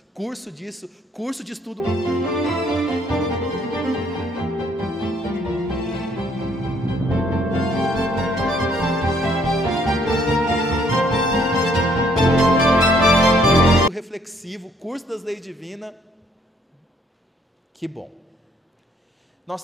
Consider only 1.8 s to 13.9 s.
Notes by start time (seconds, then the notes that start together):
1.83 F2 A3 F4 A4 C5 F5 A5
2.04 F2 C4 F4 A4 C5 F5 C6
2.24 F2 D4 F4 A4 C5 F5 D6
2.45 F2 E4 F4 A4 C5 F5 E6
2.66 F2 D4 F4 A4 C5 F5 D6
2.87 F2 C4 F4 A4 C5 F5 C6
3.08 F2 D4 G4 A#4 G5 D6
3.20 D4 D6
3.29 F2 A#3 D4 G4 A#4 G5 A#5
3.41 C4 C6
3.50 F2 D4 G4 A4 A#4 G5
3.63 A#3 A#5
3.71 F2 D4 G4 A#4 G5 D6
3.82 C4 C6
3.93 F2 A#3 D4 G4 A#4 G5 A#5
4.14 F2 D4 G4 A#4 G5
4.35 E4 G4 C5 G5
4.39 E2
4.59 E2 E4 G4 C5 G5
4.79 E2 G3 E4 G4 C5 G5
4.99 E2 A3 E4 G4 C5 G5 A5
5.23 D2 G3 F4 A#4 D5 G5
5.34 F3 F5
5.45 D2 E3 F4 A#4 D5 E5
5.58 F3 F5
5.68 C2 C3 A3 E4 G4 C5 G5 A5
5.78 C3
5.86 C3
5.92 C2 C3 E4 G4 C5 G5
6.11 C3
6.16 C2 C3 G3 E4 G4 C5 G5
6.27 C3
6.34 C3
6.39 C2 E4 G4 C5 G5
6.43 C3
6.50 C3
6.60 C3 E4 G4 C5 G5
6.64 C2 C3
6.75 C3
6.83 C3 E4
6.87 C2 C3 G4 C5 G5
6.99 C3
7.09 F1 F2 A3 C4 A4 C5
7.31 F1 F2 C4 A4
7.52 F1 F2 C4 F4 A4 F5
7.73 F1 F2 C4 G4 A4 G5
7.94 F1 F2 C4 A4 A5
8.15 F1 F2 C4 A4 A#4 A#5
8.37 E1 E2 G3 C4 G4 C5 C6
8.47 D5 D6
8.59 E1 E2 C4 G4 C5 C6
8.70 A#4 A#5
8.80 E1 E2 C4 G4 A4 A5
9.02 E1 E2 C4 G4 G5
9.22 E1 E2 C4 E4 G4 E5
9.43 E1 E2 C4 G4 G5
9.64 D2 A#3 D4 F4 A#4 F5
9.85 D2 A#3 G4 A#4 G5
10.06 D2 A#3 A4 A#4 A5
10.27 D2 A#3 A#4 A#5
10.47 D2 A#3 F4 A#4 F5
10.58 A4 A5
10.70 D2 A#3 A#4
10.79 A#4 A#5
10.89 E1 E2 C4 A#4 C5 C6
11.11 E1 E2 C4 A4 A#4 A5
11.32 E1 E2 C4 A#4 A#5
11.53 E1 E2 C4 A#4 C5 C6
11.62 A4 A5
11.74 E1 E2 C4 A#4 A#5
11.96 E1 E2 C4 A#4
12.16 F1 F2 A3 A4 C5 A5
12.27 C4 C5
12.36 A3 A4 C5 C6
12.48 C4 C5
12.57 F1 F2 A3 A4 D5 D6
12.70 C4 C5
12.79 A3 A4 E5 E6
12.91 C4 C5
13.01 F1 F2 A3 A4 D5 D6
13.13 C4 C5
13.22 A3 A4 C5 C6
13.35 C4 C5
13.42 F1 F2 G3 D4 F4 G4 D5 D6
13.54 D4 F4 D5 D6
13.64 F4 G4 A#4 A#5
13.76 D4 F4 C5 C6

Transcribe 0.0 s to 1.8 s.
curso disso, curso de estudo